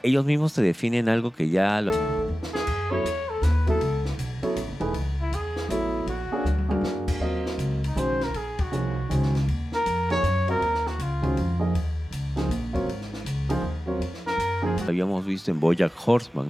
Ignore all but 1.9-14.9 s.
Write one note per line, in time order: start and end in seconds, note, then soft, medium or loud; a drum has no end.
1.90 2.03 D#2 medium
1.90 2.28 D#3 medium
1.90 2.27 A3 medium
1.90 2.25 A4 loud
1.90 2.28 A4 medium
1.90 2.28 C#5 medium
1.90 2.28 E5 medium
1.90 hi-hat pedal medium
1.90 ride medium
2.03 2.16 C#2 soft
2.16 2.27 A1 medium
2.28 2.65 E2 medium
2.43 snare medium
2.53 2.92 G#4 medium
2.53 snare medium
2.67 3.03 F#2 medium
2.67 kick medium
2.67 crash medium
2.91 3.03 F#3 medium
2.91 3.03 B3 medium
2.91 3.04 E4 medium
2.91 3.04 A4 medium
2.91 3.31 C#5 loud
2.91 3.04 C#5 medium
3.04 3.41 E2 medium
3.04 hi-hat pedal medium
3.04 ride medium
3.30 3.45 A4 medium
3.42 3.79 D#2 medium
3.42 3.67 B4 medium
3.42 snare soft
3.42 hi-hat pedal medium
3.42 ride medium
3.66 3.79 F#3 medium
3.66 3.79 B3 medium
3.66 3.79 E4 medium
3.66 3.80 A4 medium
3.66 4.04 A4 medium
3.66 3.80 E5 medium
3.66 kick soft
3.66 ride soft
3.80 4.17 C#2 medium
3.80 ride medium
4.05 snare soft
4.18 4.41 B1 medium
4.18 hi-hat pedal medium
4.18 ride medium
4.42 4.55 F#3 medium
4.42 4.55 B3 medium
4.42 4.55 E4 medium
4.42 4.55 A4 medium
4.42 4.55 C#5 medium
4.42 muted upright bass stroke soft
4.42 ride soft
4.56 4.70 A1 medium
4.56 hi-hat pedal medium
4.56 ride medium
4.68 4.80 F#1 medium
4.80 4.93 E1 medium
4.80 4.92 E3 medium
4.80 4.92 A3 medium
4.80 4.93 D#4 medium
4.80 4.93 G#4 medium
4.80 4.93 B4 medium
4.80 ride soft
4.94 5.30 C#2 medium
4.94 ride medium
5.21 5.36 E4 medium
5.31 5.68 E2 medium
5.31 5.69 G#4 loud
5.31 hi-hat pedal medium
5.31 ride medium
5.56 snare medium
5.69 6.05 A1 medium
5.69 6.07 F#3 medium
5.69 6.08 B3 medium
5.69 6.05 E4 medium
5.69 6.08 E4 soft
5.69 6.08 A4 soft
5.69 6.08 C#5 medium
5.69 hi-hat pedal soft
5.69 ride medium
6.06 6.29 A#1 medium
6.06 6.80 F#4 medium
6.06 ride medium
6.31 6.44 A#3 medium
6.31 6.44 D4 medium
6.31 6.44 F#4 medium
6.31 6.44 G#4 medium
6.31 6.45 C#5 medium
6.31 muted upright bass stroke soft
6.44 6.81 D2 medium
6.44 hi-hat pedal soft
6.44 high tom soft
6.58 high tom medium
6.69 7.18 A#3 medium
6.69 7.18 D4 medium
6.69 7.18 F#4 medium
6.69 7.18 G#4 medium
6.69 7.18 A#4 medium
6.69 high tom medium
6.81 7.19 F#2 medium
6.81 snare medium
7.08 kick medium
7.08 crash medium
7.19 7.57 D#2 medium
7.19 7.78 F#3 medium
7.19 7.78 C4 medium
7.19 7.78 F4 medium
7.19 7.78 A#4 medium
7.19 7.78 D#5 medium
7.46 snare soft
7.58 7.95 C#2 medium
7.58 hi-hat pedal medium
7.58 ride medium
7.84 8.00 D#4 medium
7.84 ride medium
7.96 8.33 B1 medium
7.96 8.18 D#3 medium
7.96 8.18 G#3 soft
7.96 8.18 C#4 soft
7.96 8.18 F#4 soft
7.96 8.19 C5 medium
7.96 8.25 C5 medium
7.96 hi-hat pedal medium
8.21 8.38 A#4 medium
8.21 snare soft
8.21 ride soft
8.33 8.71 A#1 medium
8.33 8.63 G#4 medium
8.33 ride medium
8.59 9.36 F#4 medium
8.59 kick medium
8.59 ride medium
8.72 9.09 C2 medium
8.72 8.94 F3 soft
8.72 8.94 A#3 soft
8.72 8.94 D#4 soft
8.72 8.94 G#4 soft
8.72 8.94 C#5 medium
8.72 hi-hat pedal soft
9.09 9.47 C#2 medium
9.09 9.31 D#3 medium
9.09 9.32 G#3 medium
9.09 9.32 C#4 medium
9.09 9.32 F#4 soft
9.09 9.32 C5 medium
9.09 hi-hat pedal soft
9.09 ride medium
9.23 snare soft
9.35 snare soft
9.35 ride soft
9.48 9.84 D#2 medium
9.48 ride soft
9.72 10.09 A#4 loud
9.72 snare soft
9.86 10.22 F2 medium
9.86 hi-hat pedal medium
9.86 ride medium
10.10 10.22 F3 medium
10.10 10.22 A#3 medium
10.10 10.23 D#4 medium
10.10 10.22 G#4 medium
10.10 10.46 C#5 loud
10.10 10.23 C#5 medium
10.10 ride soft
10.23 10.60 F#2 medium
10.23 hi-hat pedal medium
10.23 ride medium
10.47 10.60 F#3 medium
10.47 10.60 C4 medium
10.47 10.60 F4 medium
10.47 10.60 A#4 medium
10.47 10.89 A#4 medium
10.47 10.60 D#5 medium
10.47 ride soft
10.61 10.98 D#2 medium
10.61 ride soft
10.74 snare soft
10.87 11.04 F#4 medium
10.87 snare soft
10.98 11.35 C#2 medium
10.98 hi-hat pedal soft
10.98 ride medium
11.02 11.63 F4 medium
11.22 11.35 D#3 medium
11.22 11.35 G#3 medium
11.22 11.35 C#4 medium
11.22 11.35 F#4 medium
11.22 11.35 C5 medium
11.22 kick medium
11.22 ride soft
11.37 11.73 F2 medium
11.37 ride soft
11.60 11.72 F3 medium
11.60 11.72 A#3 soft
11.60 11.73 D#4 soft
11.60 11.73 G#4 medium
11.60 11.73 D#5 medium
11.74 12.10 D#2 medium
11.74 ride medium
12.11 12.48 C#2 medium
12.11 hi-hat pedal medium
12.11 ride medium
12.36 12.48 F3 medium
12.36 12.49 A#3 medium
12.36 12.49 D#4 medium
12.36 12.49 G#4 medium
12.36 12.49 C5 medium
12.36 snare soft
12.36 ride soft
12.49 12.86 A#1 medium
12.49 hi-hat pedal soft
12.49 ride medium
12.73 12.86 F#3 medium
12.73 12.86 C4 medium
12.73 12.86 F4 medium
12.73 12.86 A#4 medium
12.73 12.86 C#5 medium
12.73 kick soft
12.73 ride soft
12.86 13.24 G#1 medium
12.86 ride medium
13.01 snare soft
13.13 snare soft
13.25 13.61 C#2 medium
13.25 hi-hat pedal medium
13.25 ride medium
13.49 13.62 F3 medium
13.49 13.62 A#3 medium
13.49 13.62 D#4 medium
13.49 13.62 G#4 medium
13.49 13.62 C5 medium
13.49 ride medium
13.61 13.99 D#2 medium
13.86 13.99 F#3 medium
13.86 13.99 C4 medium
13.86 13.99 F4 medium
13.86 13.99 A#4 medium
13.86 14.00 C#5 medium
13.99 14.37 F2 medium
13.99 ride medium
14.14 snare soft
14.27 14.61 A#4 loud
14.27 snare soft
14.37 14.74 F#2 medium
14.37 hi-hat pedal medium
14.37 ride medium
14.62 14.75 F3 medium
14.62 14.75 A#3 medium
14.62 14.75 D#4 medium
14.62 14.75 G#4 medium
14.62 14.76 G#4 medium
14.62 14.75 C5 medium
14.76 14.88 G#2 medium
14.76 hi-hat pedal medium
14.76 ride medium
14.80 14.88 F#4 medium